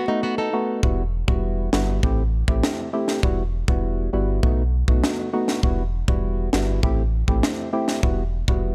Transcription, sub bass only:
0.83 1.23 E1 loud
1.28 1.68 E1 loud
1.73 2.00 G1 medium
2.03 2.43 A1 loud
2.48 2.61 A1 medium
3.23 3.63 E1 loud
3.68 4.08 E1 loud
4.13 4.40 G1 loud
4.43 4.83 B1 loud
4.88 5.01 B1 medium
5.63 6.03 E1 loud
6.08 6.48 E1 loud
6.53 6.80 G1 medium
6.83 7.23 A1 loud
7.28 7.41 A1 medium
8.03 8.43 E1 loud
8.48 8.74 E1 medium

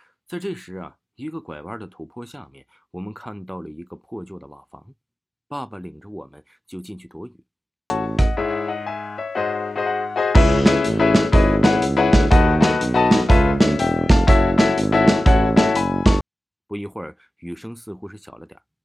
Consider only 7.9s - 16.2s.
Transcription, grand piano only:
7.90 8.03 F#4 medium
7.90 8.03 A4 medium
7.90 8.03 C#5 medium
7.90 8.18 A5 medium
7.90 8.17 C#6 medium
8.18 8.66 D#5 medium
8.18 8.66 F#5 medium
8.37 9.14 G#2 medium
8.37 8.68 E4 medium
8.37 8.68 G#4 medium
8.37 8.68 C#5 medium
8.37 8.69 E5 medium
8.68 8.86 D#5 soft
8.68 8.86 F#5 medium
8.86 9.16 E5 soft
8.86 9.16 G#5 medium
9.18 9.65 C#5 soft
9.18 9.65 E5 medium
9.35 10.13 G#2 medium
9.35 9.67 F#4 medium
9.35 9.67 G#4 medium
9.35 9.67 C5 medium
9.35 9.67 D#5 medium
9.75 10.01 F#4 medium
9.75 10.01 G#4 medium
9.75 10.01 C5 medium
9.75 10.02 D#5 medium
9.86 10.15 F#5 medium
10.16 10.28 F#4 medium
10.16 10.29 G#4 medium
10.16 10.29 C5 medium
10.16 10.30 D#5 medium
10.16 10.34 G#5 medium
10.34 11.11 C#3 medium
10.34 10.55 E4 loud
10.34 10.55 G#4 medium
10.34 10.55 B4 medium
10.34 10.56 C#5 medium
10.34 10.56 E5 medium
10.66 10.84 E4 loud
10.66 10.84 G#4 medium
10.66 10.85 B4 medium
10.66 10.85 C#5 medium
10.66 10.85 E5 medium
10.99 11.24 E4 medium
10.99 11.24 G#4 medium
10.99 11.24 B4 medium
10.99 11.25 C#5 medium
10.99 11.25 E5 medium
11.32 11.53 E4 medium
11.32 11.54 G#4 medium
11.32 11.54 B4 medium
11.32 11.54 C#5 medium
11.32 11.54 D#5 medium
11.63 11.82 E4 medium
11.63 11.82 G#4 medium
11.63 11.82 B4 medium
11.63 11.83 C#5 medium
11.63 11.83 F#5 medium
11.97 12.22 E4 medium
11.97 12.22 G#4 medium
11.97 12.22 B4 medium
11.97 12.22 C#5 medium
11.97 12.23 F#5 loud
12.31 13.07 D#3 medium
12.31 12.52 F#4 medium
12.31 12.52 A4 medium
12.31 12.52 B4 medium
12.31 12.52 D#5 medium
12.31 12.52 F#5 loud
12.61 12.80 F#4 medium
12.61 12.80 A4 medium
12.61 12.81 B4 medium
12.61 12.81 D#5 medium
12.61 12.81 F#5 loud
12.94 13.20 F#4 loud
12.94 13.20 A4 medium
12.94 13.20 B4 medium
12.94 13.21 D#5 medium
12.94 13.21 A5 loud
13.29 14.05 C#3 medium
13.29 13.50 F4 medium
13.29 13.50 A4 medium
13.29 13.50 B4 medium
13.29 13.50 C#5 medium
13.29 13.51 E5 medium
13.60 13.78 C#5 soft
13.60 13.78 E5 medium
13.79 14.09 E5 medium
13.79 14.08 G5 medium
14.10 14.57 F5 medium
14.10 14.56 A5 medium
14.27 14.48 E4 medium
14.27 14.48 F#4 medium
14.27 14.49 A4 medium
14.27 14.49 C#5 medium
14.27 14.49 E5 loud
14.58 14.77 E4 medium
14.58 14.77 F#4 medium
14.58 14.77 A4 medium
14.58 14.77 C#5 medium
14.58 14.78 E5 medium
14.93 15.17 E4 medium
14.93 15.17 F#4 medium
14.93 15.17 A4 medium
14.93 15.18 C#5 medium
14.93 15.18 E5 loud
15.26 15.46 E4 medium
15.26 15.47 F#4 medium
15.26 15.47 A4 medium
15.26 15.47 C#5 medium
15.26 15.47 F#5 medium
15.56 15.75 E4 medium
15.56 15.75 F#4 medium
15.56 15.75 A4 medium
15.56 15.75 C#5 medium
15.56 15.76 E5 medium
15.76 16.05 G#5 medium
15.76 16.05 B5 medium
16.06 16.21 A5 medium
16.06 16.21 C#6 medium

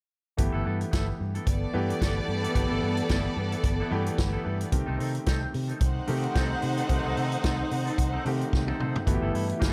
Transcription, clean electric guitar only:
0.38 muted clean electric guitar stroke soft
0.52 0.64 B3 medium
0.52 0.65 E4 medium
0.52 0.66 A4 medium
0.65 0.82 B3 medium
0.65 0.81 E4 medium
0.65 0.79 A4 medium
0.80 muted clean electric guitar stroke soft
0.91 1.12 B3 medium
0.91 1.08 E4 medium
0.91 1.07 A4 medium
1.08 muted clean electric guitar stroke soft
1.20 muted clean electric guitar stroke soft
1.35 1.45 B3 soft
1.35 1.47 E4 medium
1.35 1.47 A4 medium
1.47 muted clean electric guitar stroke soft
1.62 muted clean electric guitar stroke soft
1.90 muted clean electric guitar stroke soft
2.01 2.21 B3 medium
2.01 2.16 E4 medium
2.01 2.15 A4 medium
2.16 muted clean electric guitar stroke soft
2.28 muted clean electric guitar stroke soft
2.43 2.54 B3 soft
2.43 2.55 E4 soft
2.43 2.56 A4 medium
2.56 muted clean electric guitar stroke soft
2.70 2.82 B3 medium
2.70 2.83 E4 medium
2.70 2.84 A4 medium
2.83 2.99 B3 medium
2.83 2.98 E4 medium
2.83 2.97 A4 medium
2.98 muted clean electric guitar stroke soft
3.10 3.30 B3 medium
3.10 3.27 E4 medium
3.10 3.25 A4 medium
3.26 muted clean electric guitar stroke soft
3.38 muted clean electric guitar stroke soft
3.52 3.63 B3 soft
3.52 3.64 E4 soft
3.52 3.65 A4 medium
3.64 muted clean electric guitar stroke soft
3.80 3.91 B3 medium
3.80 3.92 E4 medium
3.80 3.92 A4 medium
3.92 muted clean electric guitar stroke soft
4.07 muted clean electric guitar stroke soft
4.17 muted clean electric guitar stroke soft
4.33 4.43 B3 medium
4.33 4.44 E4 medium
4.33 4.45 A4 medium
4.44 4.61 B3 medium
4.44 4.60 E4 medium
4.44 4.59 A4 medium
4.60 muted clean electric guitar stroke soft
4.71 muted clean electric guitar stroke soft
4.86 4.97 C4 medium
4.86 4.99 D#4 medium
4.86 4.99 A4 medium
4.98 5.15 C4 medium
4.98 5.14 D#4 medium
4.98 5.12 A4 soft
5.14 muted clean electric guitar stroke soft
5.26 5.47 C4 medium
5.26 5.42 D#4 medium
5.26 5.41 A4 medium
5.42 muted clean electric guitar stroke soft
5.53 muted clean electric guitar stroke soft
5.68 5.80 C4 soft
5.68 5.80 D#4 soft
5.68 5.81 A4 soft
5.81 muted clean electric guitar stroke soft
5.96 muted clean electric guitar stroke soft
6.24 muted clean electric guitar stroke soft
6.35 6.55 C4 medium
6.35 6.51 D#4 medium
6.35 6.49 A4 medium
6.51 muted clean electric guitar stroke soft
6.63 muted clean electric guitar stroke soft
6.77 6.88 C4 soft
6.77 6.89 D#4 soft
6.77 6.90 A4 soft
6.89 muted clean electric guitar stroke soft
7.04 7.15 C4 medium
7.04 7.16 D#4 medium
7.04 7.17 A4 medium
7.16 7.33 C4 medium
7.16 7.32 D#4 medium
7.16 7.31 A4 medium
7.32 muted clean electric guitar stroke soft
7.44 7.64 C4 medium
7.44 7.59 D#4 medium
7.44 7.58 A4 medium
7.59 muted clean electric guitar stroke soft
7.85 7.97 C4 soft
7.85 7.98 D#4 soft
7.85 7.98 A4 medium
7.98 muted clean electric guitar stroke soft
8.13 8.24 C4 medium
8.13 8.25 D#4 medium
8.13 8.25 A4 medium
8.25 muted clean electric guitar stroke soft
8.41 muted clean electric guitar stroke soft
8.53 muted clean electric guitar stroke soft
8.68 8.79 C4 medium
8.68 8.80 D#4 medium
8.68 8.81 A4 medium
8.80 8.96 C4 medium
8.80 8.95 D#4 medium
8.80 8.94 A4 medium
8.95 muted clean electric guitar stroke soft
9.07 muted clean electric guitar stroke soft
9.22 9.32 B3 medium
9.22 9.34 E4 medium
9.22 9.34 A4 medium
9.34 9.50 B3 medium
9.34 9.49 E4 medium
9.34 9.47 A4 medium
9.48 muted clean electric guitar stroke soft
9.59 9.72 B3 medium
9.59 9.72 E4 medium
9.59 9.72 A4 medium

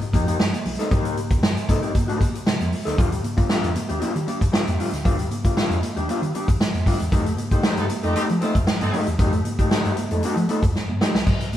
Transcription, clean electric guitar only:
0.02 muted clean electric guitar stroke soft
0.13 0.27 A#3 medium
0.13 0.26 D#4 medium
0.13 0.26 G4 medium
0.27 0.38 A#3 medium
0.27 0.39 D#4 medium
0.27 0.40 G4 medium
0.39 muted clean electric guitar stroke soft
0.52 muted clean electric guitar stroke soft
0.79 0.89 A#3 medium
0.79 0.90 D#4 medium
0.79 0.92 A4 medium
0.90 1.15 A#3 medium
0.90 1.15 D#4 medium
0.90 1.16 G4 loud
1.31 muted clean electric guitar stroke soft
1.43 muted clean electric guitar stroke soft
1.56 muted clean electric guitar stroke soft
1.69 1.83 A#3 medium
1.69 1.82 D#4 medium
1.69 1.82 A4 medium
1.82 1.93 A#3 medium
1.82 1.94 D#4 soft
1.82 1.94 G4 medium
1.94 muted clean electric guitar stroke soft
2.08 2.19 A#3 medium
2.08 2.20 D#4 medium
2.08 2.21 G4 medium
2.21 muted clean electric guitar stroke soft
2.34 muted clean electric guitar stroke soft
2.46 muted clean electric guitar stroke medium
2.60 muted clean electric guitar stroke soft
2.85 2.97 A#3 medium
2.85 2.98 D#4 medium
2.85 2.99 A4 medium
2.98 3.17 G3 medium
2.98 3.12 D4 medium
2.98 3.11 F4 medium
3.12 muted clean electric guitar stroke soft
3.24 muted clean electric guitar stroke soft
3.37 3.49 G3 medium
3.37 3.49 D4 medium
3.37 3.50 F4 medium
3.50 3.69 G3 medium
3.50 3.69 D4 medium
3.50 3.70 F4 medium
3.75 muted clean electric guitar stroke soft
3.89 3.99 G3 medium
3.89 4.00 D4 medium
3.89 4.02 G4 medium
4.00 4.22 G3 medium
4.00 4.15 D4 medium
4.00 4.14 F4 medium
4.15 muted clean electric guitar stroke soft
4.27 4.42 G3 medium
4.27 4.41 D4 medium
4.27 4.41 G4 medium
4.41 muted clean electric guitar stroke soft
4.52 4.72 G3 medium
4.52 4.66 D4 medium
4.52 4.65 F4 medium
4.66 muted clean electric guitar stroke soft
4.79 4.94 G3 medium
4.79 4.93 D4 medium
4.79 4.91 F4 medium
4.92 muted clean electric guitar stroke soft
5.04 5.24 G3 medium
5.04 5.19 D4 medium
5.04 5.18 F4 medium
5.19 muted clean electric guitar stroke soft
5.31 muted clean electric guitar stroke soft
5.45 5.56 G3 soft
5.45 5.57 D4 soft
5.45 5.58 F4 medium
5.57 5.76 G3 medium
5.57 5.77 D4 medium
5.57 5.77 F4 loud
5.83 muted clean electric guitar stroke soft
5.96 6.08 G3 medium
5.96 6.09 D4 medium
5.96 6.10 G4 medium
6.09 6.28 G3 medium
6.09 6.24 D4 medium
6.09 6.22 F4 medium
6.23 muted clean electric guitar stroke soft
6.34 6.50 G3 medium
6.34 6.49 D4 medium
6.34 6.48 G4 medium
6.48 muted clean electric guitar stroke soft
6.60 muted clean electric guitar stroke soft
6.86 7.02 G3 medium
6.86 7.01 D4 medium
6.86 6.99 F4 medium
7.00 muted clean electric guitar stroke soft
7.12 7.31 A3 medium
7.12 7.26 D#4 medium
7.12 7.24 G4 medium
7.26 muted clean electric guitar stroke soft
7.39 muted clean electric guitar stroke soft
7.52 7.63 A3 soft
7.52 7.65 D#4 medium
7.52 7.65 G4 medium
7.65 7.83 A3 medium
7.65 7.84 D#4 medium
7.65 7.84 G4 loud
7.90 muted clean electric guitar stroke soft
8.03 8.15 A3 soft
8.03 8.16 D#4 medium
8.03 8.17 A4 medium
8.16 8.35 A3 medium
8.16 8.29 D#4 medium
8.16 8.28 G4 loud
8.29 muted clean electric guitar stroke soft
8.41 8.57 A3 medium
8.41 8.56 D#4 medium
8.41 8.55 A4 medium
8.56 muted clean electric guitar stroke medium
8.68 muted clean electric guitar stroke soft
8.94 9.09 A3 medium
8.94 9.08 D#4 medium
8.94 9.07 G4 medium
9.08 muted clean electric guitar stroke soft
9.20 9.39 A3 medium
9.20 9.34 D#4 medium
9.20 9.32 G4 loud
9.33 muted clean electric guitar stroke medium
9.46 muted clean electric guitar stroke soft
9.59 9.70 A3 medium
9.59 9.72 D#4 medium
9.59 9.73 G4 medium
9.72 9.90 A3 medium
9.72 9.91 D#4 medium
9.72 9.92 G4 loud
9.98 muted clean electric guitar stroke soft
10.11 10.23 A3 soft
10.11 10.23 D#4 medium
10.11 10.25 A4 medium
10.24 10.44 A3 medium
10.24 10.37 D#4 medium
10.24 10.36 G4 loud
10.37 muted clean electric guitar stroke soft
10.49 10.64 A3 medium
10.49 10.63 D#4 medium
10.49 10.63 A4 medium
10.63 muted clean electric guitar stroke soft
10.75 muted clean electric guitar stroke soft
11.01 11.16 A3 medium
11.01 11.15 D#4 medium
11.01 11.14 G4 medium
11.15 muted clean electric guitar stroke soft

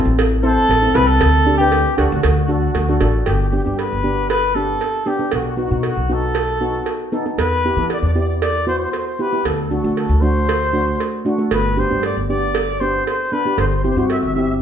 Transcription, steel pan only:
0.00 0.24 C4 medium
0.00 0.24 E4 medium
0.00 0.24 A4 medium
0.43 0.67 C4 medium
0.43 0.67 E4 medium
0.43 0.67 C5 medium
0.82 0.90 C4 medium
0.82 0.90 E4 medium
0.82 0.90 A4 medium
0.94 1.21 C4 medium
0.94 1.21 E4 medium
0.94 1.21 A4 medium
1.46 1.54 D4 medium
1.46 1.54 G4 medium
1.46 1.55 A4 medium
1.60 1.83 D4 medium
1.60 1.83 G4 medium
1.60 1.83 B4 medium
1.97 2.23 D4 medium
1.97 2.23 G4 medium
1.97 2.24 A4 medium
2.48 2.72 D4 medium
2.48 2.72 F#4 medium
2.48 2.72 A4 medium
2.89 2.96 D4 medium
2.89 2.96 F#4 medium
2.89 2.96 A4 medium
3.01 3.27 D4 medium
3.01 3.27 F#4 medium
3.01 3.27 A4 medium
3.52 3.60 B3 medium
3.52 3.60 D4 medium
3.52 3.60 G4 medium
3.65 3.89 B3 medium
3.65 3.88 D4 medium
3.65 3.89 G4 medium
4.04 4.35 B3 medium
4.04 4.35 D4 medium
4.04 4.35 G4 medium
4.55 4.86 B3 medium
4.55 4.86 D4 medium
4.55 4.86 G4 medium
5.06 5.14 B3 medium
5.06 5.14 D4 medium
5.06 5.14 G4 medium
5.19 5.32 B3 medium
5.19 5.32 D4 medium
5.19 5.32 A4 medium
5.57 5.66 B3 medium
5.57 5.66 D#4 medium
5.57 5.66 F#4 medium
5.71 5.94 B3 medium
5.71 5.94 D#4 medium
5.71 5.94 F#4 medium
6.09 6.41 B3 medium
6.09 6.41 D#4 medium
6.09 6.41 F#4 medium
6.61 6.92 B3 medium
6.61 6.92 D#4 medium
6.61 6.92 F#4 medium
7.12 7.21 B3 medium
7.12 7.21 D#4 medium
7.12 7.21 A4 medium
7.26 7.38 B3 medium
7.26 7.38 D#4 medium
7.26 7.39 A4 medium
7.65 7.73 B3 medium
7.65 7.73 E4 medium
7.65 7.73 G4 medium
7.78 8.01 B3 medium
7.78 8.01 E4 medium
7.78 8.01 A4 medium
8.16 8.47 B3 medium
8.16 8.47 E4 medium
8.16 8.47 G4 medium
8.67 8.98 B3 medium
8.67 8.98 E4 medium
8.67 8.98 F#4 medium
9.19 9.27 B3 medium
9.19 9.27 E4 medium
9.19 9.27 G4 medium
9.33 9.45 B3 medium
9.33 9.45 E4 medium
9.33 9.45 G4 medium
9.71 9.79 A3 medium
9.71 9.79 D4 medium
9.71 9.79 F#4 medium
9.84 10.07 A3 medium
9.84 10.07 D4 medium
9.84 10.07 F#4 medium
10.22 10.53 A3 medium
10.22 10.53 D4 medium
10.22 10.54 F#4 medium
10.73 11.05 A3 medium
10.73 11.05 D4 medium
10.73 11.05 F#4 medium
11.25 11.33 A3 medium
11.25 11.33 D4 medium
11.25 11.33 F#4 medium
11.38 11.51 A3 medium
11.38 11.51 D4 medium
11.38 11.51 A4 medium
11.77 11.85 B3 medium
11.77 11.85 D4 medium
11.77 11.85 G4 medium
11.90 12.13 B3 medium
11.90 12.13 D4 medium
11.90 12.13 G4 medium
12.30 12.60 B3 medium
12.30 12.60 D4 medium
12.30 12.60 G4 medium
12.81 13.12 B3 medium
12.81 13.12 D4 medium
12.81 13.12 G4 medium
13.32 13.40 B3 medium
13.32 13.40 D4 medium
13.32 13.40 A4 medium
13.45 13.58 B3 medium
13.45 13.58 D4 medium
13.45 13.58 G4 medium
13.84 13.92 C4 medium
13.84 13.92 E4 medium
13.84 13.92 G4 medium
13.97 14.20 C4 medium
13.97 14.20 E4 medium
13.97 14.20 F#4 medium
14.36 14.62 C4 medium
14.36 14.62 E4 medium
14.36 14.62 G4 medium

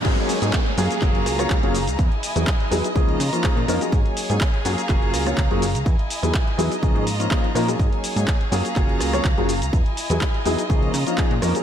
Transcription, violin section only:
0.05 1.97 G#4 medium
0.05 0.77 C#5 medium
0.05 0.77 G#5 medium
0.77 1.97 F5 medium
0.77 1.97 A#5 medium
1.99 2.94 E4 medium
1.99 3.90 D#5 medium
1.99 2.95 G#5 medium
2.96 3.91 F4 medium
2.96 3.91 A#5 medium
3.92 5.84 G#4 medium
3.92 4.64 C#5 medium
3.92 4.64 G#5 medium
4.65 5.85 F5 medium
4.65 5.85 A#5 medium
5.86 6.82 E4 medium
5.86 7.77 D#5 medium
5.86 6.82 G#5 medium
6.82 7.78 F4 medium
6.82 7.78 A#5 medium
7.79 9.71 G#4 medium
7.79 8.51 C#5 medium
7.79 8.51 G#5 medium
8.52 9.72 F5 medium
8.52 9.72 A#5 medium
9.73 10.69 E4 medium
9.73 11.62 D#5 medium
9.73 10.69 G#5 medium
10.69 11.62 F4 medium
10.69 11.62 A#5 medium

